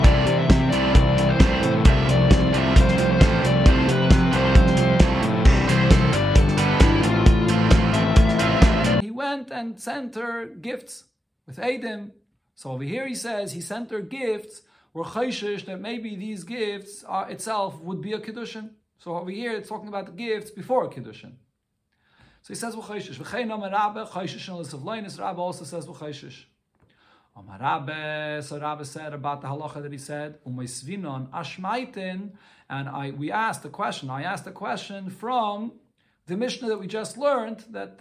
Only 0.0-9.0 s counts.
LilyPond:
<<
  \new Staff \with { instrumentName = "Lead electric guitar" } { \time 4/4 \key f \lydian \tempo 4 = 133 d''8. e''8. d''8 d''8. c''16 c''8. r16 | e''8 d''4 e''8 c''8. c''8. d''8 | c''8 b'4 c''4. r4 | r8 c''8 a'8 d''8 a'8 a'8 e'8 f'8~ |
f'8 r4 e''2 d''8 | }
  \new Staff \with { instrumentName = "Distorted electric guitar" } { \time 4/4 \key f \lydian <c e a c'>4 c'8 e'8 c'8 e8 c'8 a8 | c4 c'8 f'8 c'8 f8 c'8 a8 | c4 c'8 f'8 c'8 f8 c'8 a8 | <c e g>8 <c e>8 <c e>8 <g b d'>8 <g d'>8 <g b d'>8 <g d'>8 <a, a c'>8 |
<a, a>8 <a, a>8 <a, a>8 <a, a c'>8 <a, a>8 <a, a c'>8 <a, a>8 <a, a>8 | }
  \new Staff \with { instrumentName = "Transistor combo organ" } { \time 4/4 \key f \lydian r1 | r1 | r1 | <g g'>2.~ <g g'>8 <a a'>8~ |
<a a'>1 | }
  \new Staff \with { instrumentName = "Transistor combo organ" } { \clef bass \time 4/4 \key f \lydian r1 | r1 | r1 | <c e e'>4. <b, d d'>2 <c f f'>8~ |
<c f f'>1 | }
  \new Staff \with { instrumentName = "Overdriven electric guitar" } { \clef bass \time 4/4 \key f \lydian <c e a>8 <c e>8 <c e>8 <c e a>8 <c e>8 <c e>8 <c e a>8 <c e>8 | <c f a>8 <c f>8 <c f>8 <c f a>8 <c f>8 <c f>8 <c f a>8 <c f>8 | <c f a>8 <c f>8 <c f>8 <c f a>8 <c f>8 <c f>8 <c f a>8 <c f>8 | r8 <g c' e' c''>8 <g c' e' c''>8 r4 <g b d' b'>8 <g b d' b'>8 r8 |
r8 <a c' f' c''>8 <a c' f' c''>8 r4 <a c' f' c''>8 <a c' f' c''>8 r8 | }
  \new Staff \with { instrumentName = "Picked electric bass" } { \clef bass \time 4/4 \key f \lydian c,8 c8 c8 c,8 c,4 c,8 a,8 | c,8 c,8 c,8 c,8 c,8 c,8 a,,8 c,8 | c,8 c8 c8 c,8 c,4 c,8 a,8 | c,8 c,8 c,8 g,,8 g,,4 aes,,8 a,,8 |
a,,8 a,,8 a,,8 a,,8 a,,4 a,,8 b,,8 | }
  \new DrumStaff \with { instrumentName = "Drums" } \drummode { \time 4/4 <hh bd>8 hh8 <hh bd sn>8 hh8 <hh bd>8 hh8 <hh bd sn>8 hh8 | <hh bd>8 hh8 <hh bd sn>8 hh8 <hh bd>16 sn16 hh8 <hh bd sn>8 hh8 | <hh bd>8 hh8 <hh bd sn>8 hh8 <hh bd>16 sn16 hh8 <hh bd sn>8 hh8 | <cymc bd>8 hh8 <hh bd sn>8 hh8 <hh bd>16 sn16 hh8 <hh bd sn>8 hh8 |
<hh bd>8 hh8 <hh bd sn>8 hh8 <hh bd>16 sn16 hh8 <hh bd sn>8 hh8 | }
>>